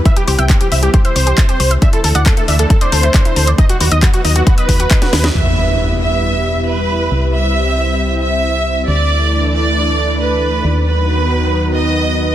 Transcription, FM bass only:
\new Staff \with { instrumentName = "FM bass" } { \clef bass \time 4/4 \key e \minor \tempo 4 = 136 r8 c,16 c,8 r16 c,8 r8 c,8 r8 c,8 | r8 d,16 d,8 r16 d,8 r8 d,8 r8 d,8 | r8 dis,16 dis,8 r16 dis,8 r8 dis,8 r8 dis,8 | e,1 |
c,1 | d,1 | dis,1 | }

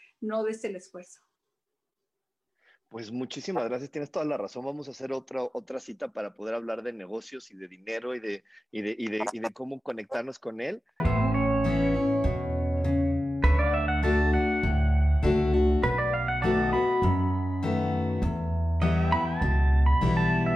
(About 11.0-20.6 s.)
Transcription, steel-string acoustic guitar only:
\new Staff \with { instrumentName = "Steel-string acoustic guitar" } { \time 4/4 \key d \major \tempo 4 = 100 << { r4 <e b cis' e'>8 <cis' e'>8 r2 | r4 <d a d' fis'>8 <d' fis'>8 r4 <d a d' fis'>8 <d' fis'>8 | r4 <dis a b fis'>8 <b fis'>8 r4 <dis a b fis'>4 | r4 <e g b e'>8 <b e'>8 r4 <e g b e'>4 | } \\ { a,2 b,4 cis4 | d2 a,2 | b,2 fis,2 | e,2 b,2 | } >> }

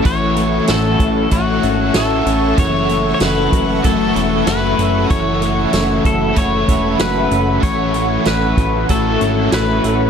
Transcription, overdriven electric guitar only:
\new Staff \with { instrumentName = "Overdriven electric guitar" } { \clef bass \time 4/4 \key a \major \tempo 4 = 95 <a, fis cis' e'>2 <fis cis' e'>4 <a, fis cis' e'>4 | <fis, cis e a e'>2 <fis, cis e a e'>4 <cis e a e'>4 | <fis, cis e a e'>2 <fis, cis e a e'>2 | <a, fis cis' e'>2 <fis cis' e'>2 | }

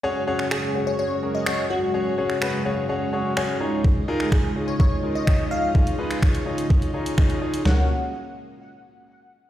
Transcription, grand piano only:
\new Staff \with { instrumentName = "Grand piano" } { \time 4/4 \key fis \major \tempo 4 = 126 << { r1 | r4. eis''8 fis''4 gis''8 ais''8 | r1 | r2 r8 ais''8 dis''4 |
r1 | } \\ { <cis' fis' gis' cis''>8 <cis' fis' gis' cis''>8 <cis' fis' gis' cis''>8 <cis' fis' gis' cis''>8 <cis' fis' gis' cis''>8 <cis' fis' gis' ais'>8 <cis' fis' gis' cis''>8 <cis' fis' gis' cis''>8 | <cis' fis' gis' cis''>8 <cis' fis' gis' cis''>8 <cis' fis' gis' b'>8 <cis' fis' gis' cis''>8 <cis' fis' gis' cis''>8 <cis' fis' gis' cis''>8 <cis' fis' gis' cis''>8 <dis' eis' gis' cis''>8~ | <dis' eis' gis' cis''>8 <dis' eis' gis' ais'>8 cis''8 <dis' eis' gis' cis''>8 <dis' eis' gis' cis''>8 <dis' eis' gis' ais'>8 <dis' eis' gis' cis''>8 <dis' eis' gis' cis''>8 | <dis' eis' gis' cis''>8 <dis' eis' gis' b'>8 <dis' eis' gis' cis''>8 <dis' eis' gis' cis''>8 <dis' eis' gis' cis''>8 <dis' eis' gis' cis''>8 <dis' eis' gis' cis''>8 <dis' eis' gis' cis''>8 |
<cis' fis' ais' cis''>8 r2. r8 | } >> }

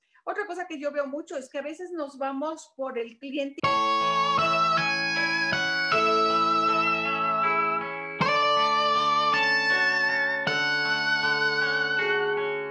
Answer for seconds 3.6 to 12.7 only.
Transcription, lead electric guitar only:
\new Staff \with { instrumentName = "Lead electric guitar" } { \time 6/8 \key a \major \tempo 4. = 53 cis''4 e''8 gis''4 fis''8 | e''2~ e''8 r8 | d''4. a''4. | fis''2~ fis''8 r8 | }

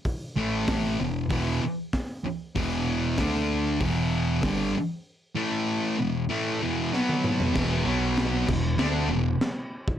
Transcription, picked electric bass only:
\new Staff \with { instrumentName = "Picked electric bass" } { \clef bass \time 4/4 \key a \major \tempo 4 = 96 r8 a,,4 e,,8 e,,8 r4. | e,,4 d,4 e,,4 g,,8 r8 | r1 | e,,8 b,,4 e,,8 d,8 e,,8 r4 | }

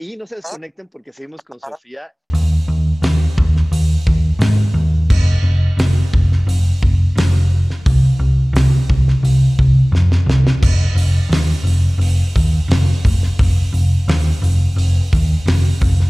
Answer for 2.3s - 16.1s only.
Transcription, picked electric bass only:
\new Staff \with { instrumentName = "Picked electric bass" } { \clef bass \time 4/4 \key ees \mixolydian \tempo 4 = 87 ees,8 ees,8 ees,8 ees,8 ees,8 ees,8 aes,8 ees,8 | f,,8 f,,8 f,,8 f,,8 f,,8 f,,8 f,,4 | c,8 c,8 c,8 c,8 c,8 c,8 f,8 c,8 | f,,8 f,,8 ees,8 f,,8 f,,8 ees,8 f,,8 f,,8 |
f,,8 f,,8 ees,8 f,,8 f,,8 ees,8 f,,8 f,,8 | }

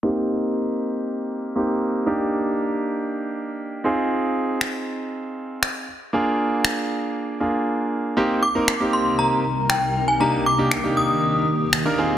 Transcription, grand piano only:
\new Staff \with { instrumentName = "Grand piano" } { \time 4/4 \key c \minor \tempo 4 = 118 <bes c' ees' g'>2. <bes c' ees' g'>4 | <bes d' ees' g'>2.~ <bes d' ees' g'>8 <c' ees' f' aes'>8~ | <c' ees' f' aes'>2.~ <c' ees' f' aes'>8 r8 | <bes d' f' aes'>2~ <bes d' f' aes'>8 <bes d' f' aes'>4. |
<bes c' ees' g'>8 r16 <bes c' ees' bes'>16 r16 <bes c' ees' g'>4~ <bes c' ees' g'>16 r4. | <bes d' ees' g'>8 r16 <bes d' ees' g'>16 r16 <bes d' ees' g'>4~ <bes d' ees' g'>16 r8. <bes d' ees' bes'>16 <c' ees' f' aes'>8 | }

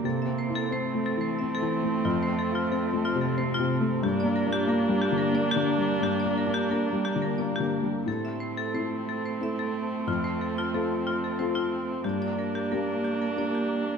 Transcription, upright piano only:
\new Staff \with { instrumentName = "Upright piano" } { \time 3/4 \key g \dorian \tempo 4 = 90 \tuplet 3/2 { c8 c'8 e'8 c'8 a8 e8 c'8 e8 a8 } | \tuplet 3/2 { f,8 c'8 f'8 c'8 a8 c8 c'8 c8 a8 } | \tuplet 3/2 { g,8 bes8 d'8 bes8 g8 d8 bes8 d8 g8 } | \tuplet 3/2 { g,8 bes8 d'8 bes8 g8 d8 bes8 d8 g8 } |
a,4 <c' e' a'>4 <c' e' a'>4 | f,4 <c' f' a'>4 <c' f' a'>4 | g,4 <bes d' g'>4 <bes d' g'>4 | }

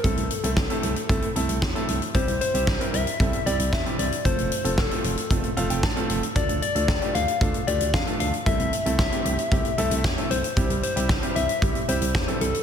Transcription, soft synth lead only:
\new Staff \with { instrumentName = "Soft synth lead" } { \time 4/4 \key a \phrygian \tempo 4 = 114 a'2.~ a'8 r8 | c''8 c''4 e''4 d''8 e''8 d''8 | c''4 a'2~ a'8 r8 | d''8 d''4 f''4 d''8 f''8 f''8 |
e''4 e''2~ e''8 c''8~ | c''8 c''4 e''4 c''4 a'8 | }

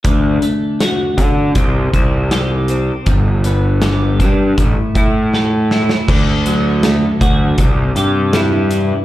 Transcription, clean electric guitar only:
\new Staff \with { instrumentName = "Clean electric guitar" } { \time 4/4 \key d \dorian \tempo 4 = 80 d8 a8 fis'8 d'8 c8 c'8 g'8 c'8 | g,8 b8 g'8 d'8 a,8 e'8 a'8 e'8 | d8 fis8 a8 fis'8 c8 g'8 e'8 e8 | }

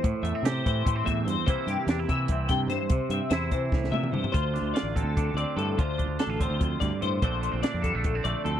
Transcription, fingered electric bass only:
\new Staff \with { instrumentName = "Fingered electric bass" } { \clef bass \time 7/8 \key d \minor \tempo 4 = 146 a,16 r16 e,16 r16 c8 a,8 a,8 a,8 g,16 r16 | c,16 r16 g,16 r16 e,8 c8 c,8 c8 g,16 r16 | c,16 r16 g,16 r16 e,8 c8 c,8 c8 g,16 r16 | d,8. d,16 r16 a,,8 d,8. d,16 r16 g,8 |
d,8. d,16 r16 a,,8 d,8. d,16 r16 g,8 | bes,,8. bes,,16 r16 f,8 bes,,8. bes,,16 r16 d,8 | }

